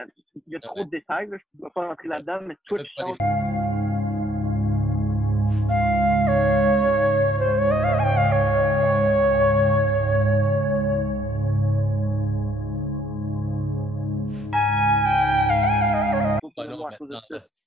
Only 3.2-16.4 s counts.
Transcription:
3.20 13.67 C#2 medium
3.20 13.67 G#2 medium
3.20 4.95 C5 medium
3.20 3.67 F5 medium
5.69 6.29 F5 medium
6.28 7.39 C#5 medium
7.40 7.60 C5 medium
7.59 7.73 C#5 medium
7.71 7.85 D#5 medium
7.84 7.95 F5 medium
7.94 8.01 D#5 medium
7.99 8.05 G#5 medium
8.04 8.19 G5 medium
8.17 8.34 F5 medium
8.32 11.05 C#5 medium
13.68 16.40 C#2 medium
13.68 16.40 G#2 medium
14.53 16.40 A#4 soft
14.53 15.07 G#5 medium
15.06 15.51 G5 medium
15.50 15.66 F5 medium
15.64 15.83 G#5 medium
15.81 15.95 F5 medium
15.94 16.04 D#5 medium
16.03 16.14 F5 medium
16.13 16.22 C#5 medium
16.21 16.26 F5 medium
16.25 16.39 D#5 medium

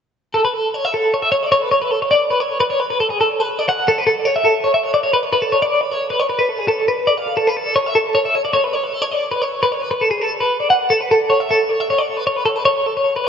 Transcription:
0.34 0.44 A4 medium
0.45 0.54 B4 medium
0.54 0.74 A4 medium
0.74 0.85 C#5 medium
0.85 0.94 E5 medium
0.94 1.13 A4 medium
1.14 1.22 C#5 medium
1.22 1.31 E5 medium
1.32 1.43 C#5 medium
1.43 1.51 D5 medium
1.52 1.62 C#5 medium
1.62 1.71 B4 medium
1.72 1.81 C#5 medium
1.82 1.91 B4 medium
1.91 2.01 A4 medium
2.02 2.11 C#5 medium
2.11 2.30 D5 medium
2.30 2.40 B4 medium
2.40 2.60 C#5 medium
2.60 2.70 B4 medium
2.70 2.80 C#5 medium
2.80 2.89 B4 medium
2.90 2.99 B4 medium
3.00 3.09 A4 medium
3.10 3.19 G#4 medium
3.21 3.40 A4 medium
3.40 3.59 B4 medium
3.59 3.68 D5 medium
3.69 3.88 F#5 medium
3.88 3.98 A4 medium
3.98 4.06 B4 medium
4.07 4.25 A4 medium
4.25 4.35 C#5 medium
4.36 4.45 E5 medium
4.45 4.65 A4 medium
4.64 4.74 C#5 medium
4.74 4.84 E5 medium
4.84 4.94 C#5 medium
4.94 5.03 D5 medium
5.03 5.13 C#5 medium
5.13 5.23 B4 medium
5.23 5.32 C#5 medium
5.33 5.43 B4 medium
5.42 5.52 A4 medium
5.52 5.62 C#5 medium
5.62 5.81 D5 medium
5.81 5.92 B4 medium
5.92 6.10 C#5 medium
6.10 6.20 B4 medium
6.20 6.29 C#5 medium
6.30 6.38 B4 medium
6.39 6.49 B4 medium
6.49 6.59 A4 medium
6.59 6.68 G#4 medium
6.68 6.88 A4 medium
6.88 7.09 B4 medium
7.07 7.18 D5 medium
7.18 7.38 F5 medium
7.37 7.47 A4 medium
7.47 7.57 B4 medium
7.57 7.77 A4 medium
7.76 7.86 C#5 medium
7.86 7.97 E5 medium
7.95 8.16 A4 medium
8.15 8.25 C#5 medium
8.25 8.35 E5 medium
8.35 8.44 C#5 medium
8.45 8.53 D5 medium
8.53 8.64 C#5 medium
8.64 8.73 B4 medium
8.73 8.84 C#5 medium
8.84 8.93 B4 medium
8.93 9.02 A4 medium
9.02 9.12 C#5 medium
9.12 9.31 D5 medium
9.32 9.42 B4 medium
9.42 9.62 C#5 medium
9.63 9.72 B4 medium
9.72 9.82 C#5 medium
9.82 9.90 B4 medium
9.91 10.02 B4 medium
10.01 10.10 A4 medium
10.11 10.21 G#4 medium
10.21 10.42 A4 medium
10.40 10.60 B4 medium
10.60 10.70 D5 medium
10.70 10.91 F#5 medium
10.90 11.01 A4 medium
11.01 11.11 B4 medium
11.11 11.31 A4 medium
11.30 11.40 C#5 medium
11.40 11.50 E5 medium
11.51 11.70 A4 medium
11.69 11.80 C#5 medium
11.80 11.90 E5 medium
11.90 11.99 C#5 medium
11.99 12.07 D5 medium
12.07 12.17 C#5 medium
12.17 12.26 B4 medium
12.27 12.36 C#5 medium
12.36 12.45 B4 medium
12.46 12.56 A4 medium
12.56 12.65 B4 medium
12.65 12.86 C#5 medium
12.86 12.97 A4 medium
12.97 13.16 C#5 medium
13.16 13.27 B4 medium

